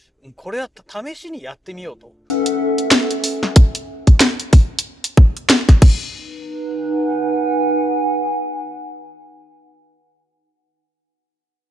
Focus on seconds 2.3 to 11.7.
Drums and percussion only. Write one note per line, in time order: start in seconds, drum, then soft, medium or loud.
2.46 closed hi-hat medium
2.78 closed hi-hat soft
2.91 snare loud
2.91 closed hi-hat medium
3.11 closed hi-hat soft
3.24 open hi-hat medium
3.43 snare soft
3.56 kick loud
3.56 closed hi-hat medium
3.75 closed hi-hat soft
4.07 kick medium
4.07 closed hi-hat soft
4.20 snare loud
4.20 closed hi-hat medium
4.40 closed hi-hat soft
4.53 kick loud
4.53 open hi-hat medium
4.79 closed hi-hat medium
5.04 closed hi-hat medium
5.17 kick loud
5.37 closed hi-hat soft
5.50 snare loud
5.50 closed hi-hat medium
5.69 kick medium
5.69 snare soft
5.69 closed hi-hat soft
5.82 kick loud
5.82 crash medium